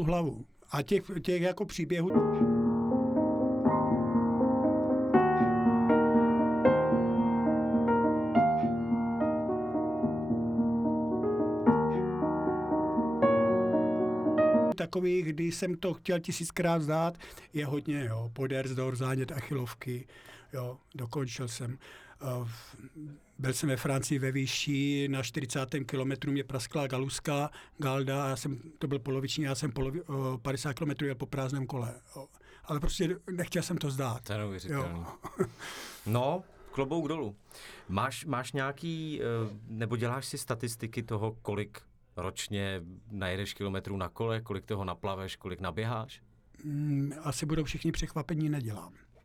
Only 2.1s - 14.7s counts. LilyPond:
<<
  \new Staff \with { instrumentName = "Upright piano" } { \time 4/4 \key ees \dorian \tempo 4 = 78 << { r2 <ees'' bes'' c'''>2 | r1 | r1 | \key ees \minor r1 | } \\ { aes'2.~ aes'8 r8 | ges'4 bes'4 c''4. bes'8 | f''4 ees''2 r8 aes'8 | bes'2 des''4. ees''8 | } >> }
  \new Staff \with { instrumentName = "Upright piano" } { \time 4/4 \key ees \dorian \tuplet 3/2 { ees,8 bes,8 bes8 c'8 ees'8 c'8 ees,8 bes,8 bes8 c'8 ees'8 c'8 } | \tuplet 3/2 { ees,8 bes,8 bes8 ees'8 bes8 ees'8 ees,8 bes,8 bes8 ees'8 bes8 ees'8 } | \tuplet 3/2 { ees,8 bes,8 bes8 ees'8 ges'8 ees'8 ees,8 bes,8 bes8 ees'8 ges'8 ees'8 } | \key ees \minor \tuplet 3/2 { ees,8 ges8 ees'8 ges'8 ees'8 bes8 bes,8 ges8 ees'8 ges'8 ees'8 bes8 } | }
>>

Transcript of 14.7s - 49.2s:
takových, kdy jsem to chtěl tisíckrát zdát, je hodně, jo. Poders do zánět achilovky, jo, dokončil jsem. Uh, byl jsem ve Francii ve výši, na 40. kilometru mě praskla galuska, galda, já jsem, to byl poloviční, já jsem polovi, uh, 50 kilometrů jel po prázdném kole. Jo. Ale prostě nechtěl jsem to zdát. To je no, klobouk dolů. Máš, máš nějaký, nebo děláš si statistiky toho, kolik ročně najedeš kilometrů na kole, kolik toho naplaveš, kolik naběháš? Mm, asi budou všichni překvapení, nedělám.